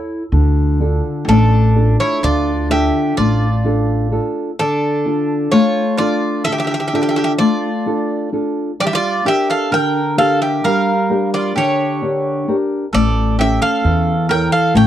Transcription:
Already playing: E4 A4 C#5 E5
0.32 D2 D3
0.80 D4 F4 A4
1.28 A1 A3 D4 A4
1.75 D4 F4 A4
2.00 E4 C#5
2.23 D2 D3 F4 D5
2.70 D4 F4 G4 A4 E5
3.17 A1 A3 F4 D5
3.64 D4 F4 A4
4.11 D4 F4 A4
4.59 D3 D4 A4
5.06 D4 F4 A4
5.52 A3 F4 C#5
5.97 D4 F4 A4 D5
6.44 D3 A4 E5
6.52 G4 E5
6.58 G4 E5
6.64 G4 E5
6.71 G4 E5
6.80 G4 E5
6.87 G4 E5
6.93 D4 F4 G4 A4 E5
7.02 G4 E5
7.09 G4 E5
7.16 G4 E5
7.24 G4 E5
7.38 A3 F4 D5
7.86 D4 F4 A4
8.32 D4 F4 A4
8.80 G3 G4 D5
8.86 G4 E5
8.93 F4 D5
9.25 D4 G4 A#4 E5
9.50 A4 F5
9.71 D3 A#4 G5
10.17 D4 G4 A4 A#4 F5
10.42 G4 E5
10.64 G3 A#4 F5
11.10 D4 G4 A#4
11.34 F4 D5
11.56 D3 G4 C#5
12.02 D4 G4 A#4
12.48 D4 G4 A#4
12.93 A1 A3 A4 D5
13.39 C#4 G4 A4 C#5 E5
13.62 A4 F5
13.84 E2 E3
14.29 E4 A4 A#4 C#5 G5
14.52 A4 F5
14.74 A1 A3 C#5 G5

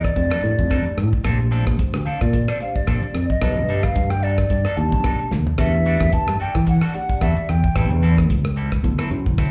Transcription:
Already playing: E2
0.03 D5, kick, cross-stick, closed hi-hat
0.16 F2 A3 D4 G4 C5, muted clean electric guitar stroke, kick, closed hi-hat
0.30 G3 D4 D#4 A4, cross-stick, closed hi-hat
0.43 A2 A3 D4 G4 C5, muted clean electric guitar stroke, closed hi-hat
0.59 F2, kick, closed hi-hat
0.70 G3 D4 D#4 A4, kick, cross-stick, closed hi-hat
0.85 muted fretless electric bass stroke, muted clean electric guitar stroke, closed hi-hat
0.97 A2, muted clean electric guitar stroke, cross-stick, closed hi-hat
1.13 kick, closed hi-hat
1.24 A#1 F3 A3 C4 D4 G4 A4 C5, kick, cross-stick, closed hi-hat
1.39 muted clean electric guitar stroke, closed hi-hat
1.51 F3 C4 D4 A4, closed hi-hat
1.66 A#1, muted clean electric guitar stroke, kick, cross-stick
1.79 kick, closed hi-hat
1.94 D2, muted clean electric guitar stroke, cross-stick
2.05 F3 C4 D4 A4 F5, muted fretless electric bass stroke, closed hi-hat
2.21 A#2 D5, kick, cross-stick
2.33 muted clean electric guitar stroke, kick, closed hi-hat
2.48 F3 C4 D4 A4 D5, cross-stick
2.60 A3 D4 G4 C5 F5, muted clean electric guitar stroke, closed hi-hat
2.75 D5, kick, closed hi-hat
2.87 A#1 F3 C4 D4 A4, kick, cross-stick, closed hi-hat
3.02 muted fretless electric bass stroke, muted clean electric guitar stroke, closed hi-hat
3.14 F2, muted clean electric guitar stroke, cross-stick, closed hi-hat
3.29 D#5, kick, closed hi-hat
3.42 B1 D3 G3 A3 D4 D#4 G4 A4 B4, kick, cross-stick, closed hi-hat
3.57 G2, muted clean electric guitar stroke, closed hi-hat
3.69 G3 D4 D#4 A4, closed hi-hat
3.83 F5, muted clean electric guitar stroke, kick, cross-stick
3.95 G2, kick, closed hi-hat
4.10 G5, muted clean electric guitar stroke, cross-stick, closed hi-hat
4.23 G3 D4 D#4 A4 D5, closed hi-hat
4.38 muted clean electric guitar stroke, kick, cross-stick, closed hi-hat
4.50 G2, muted clean electric guitar stroke, kick, closed hi-hat
4.65 G3 D4 D#4 A4, cross-stick, closed hi-hat
4.77 D#2 A3 D4 G4 D5 A5, muted clean electric guitar stroke, closed hi-hat
4.92 B1, kick, closed hi-hat
5.04 G3 D4 D#4 A4, kick, cross-stick, closed hi-hat
5.20 muted fretless electric bass stroke, muted clean electric guitar stroke, closed hi-hat
5.31 D#2, muted clean electric guitar stroke, snare
5.47 floor tom
5.58 E2 G3 A3 D4 F#4 G4 A4 B4 E5, kick, cross-stick, closed hi-hat
5.74 muted clean electric guitar stroke, closed hi-hat
5.86 G3 D4 F#4 A4, closed hi-hat
6.00 E2, muted clean electric guitar stroke, kick, cross-stick
6.12 A5, kick, closed hi-hat
6.28 G2, muted clean electric guitar stroke, cross-stick
6.40 G3 D4 F#4 A4 G5, muted fretless electric bass stroke, closed hi-hat
6.55 E3, muted clean electric guitar stroke, kick, cross-stick
6.67 F#5, muted clean electric guitar stroke, kick, closed hi-hat
6.81 G3 D4 F#4 A4, cross-stick
6.94 A3 D4 G4 D5 F#5, muted clean electric guitar stroke, closed hi-hat
7.09 kick, closed hi-hat
7.21 E2 G3 D4 F#4 A4 E5, kick, cross-stick, closed hi-hat
7.37 muted clean electric guitar stroke, muted fretless electric bass stroke, closed hi-hat
7.49 E2 G5, muted clean electric guitar stroke, cross-stick, closed hi-hat
7.64 kick, closed hi-hat
7.75 A1 G3 A3 C4 D4 E4 G4 A4 B4, kick, cross-stick, closed hi-hat
7.91 E2, muted clean electric guitar stroke, closed hi-hat
8.02 G3 C4 E4 A4, closed hi-hat
8.17 muted clean electric guitar stroke, kick, cross-stick
8.30 C#2, kick, closed hi-hat
8.44 muted clean electric guitar stroke, cross-stick, closed hi-hat
8.56 G3 C4 E4 A4, closed hi-hat
8.72 kick, cross-stick, closed hi-hat
8.83 D2 F#3 B3 E4 A4, muted clean electric guitar stroke, kick, closed hi-hat
8.98 F#3 C4 E4 A4, cross-stick, closed hi-hat
9.10 F#2 B2 F#3 E4 C5, muted clean electric guitar stroke, closed hi-hat
9.26 D2, kick, closed hi-hat
9.38 F#3 C4 E4 A4, kick, cross-stick, closed hi-hat

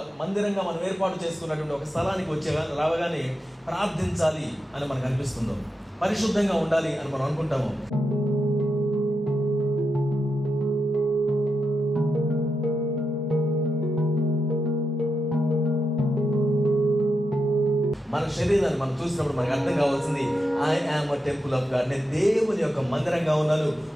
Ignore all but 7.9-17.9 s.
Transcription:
7.93 C#3 G#3
8.11 G#4
8.26 G#3
8.60 G#4
8.93 G#3
9.26 C#3 G#4
9.60 G#3
9.78 F4
9.95 C#3
10.12 G#3
10.45 G#4
10.61 G#3
10.94 G#4
11.28 C#3 G#3
11.47 G#4
11.63 G#3
11.95 D#3 A#3
12.15 A#4
12.30 A#3
12.64 A#4
12.97 A#3
13.30 D#3 A#4
13.65 A#3
13.83 F#4
13.98 D#3
14.17 A#3
14.50 A#4
14.66 A#3
15.00 A#4
15.32 D#3 A#3
15.51 A#4
15.66 A#3
15.98 C#3 G#3
16.17 G#4
16.33 G#3
16.65 G#4
17.00 G#3
17.32 C#3 G#4
17.66 G#3
17.84 F#4

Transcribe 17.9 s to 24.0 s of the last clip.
మన శరీరాన్ని మనం చూసినప్పుడు మనకు అర్థం కావాల్సింది I am a temple of God నేను దేవుని యొక్క మందిరంగా ఉన్నాను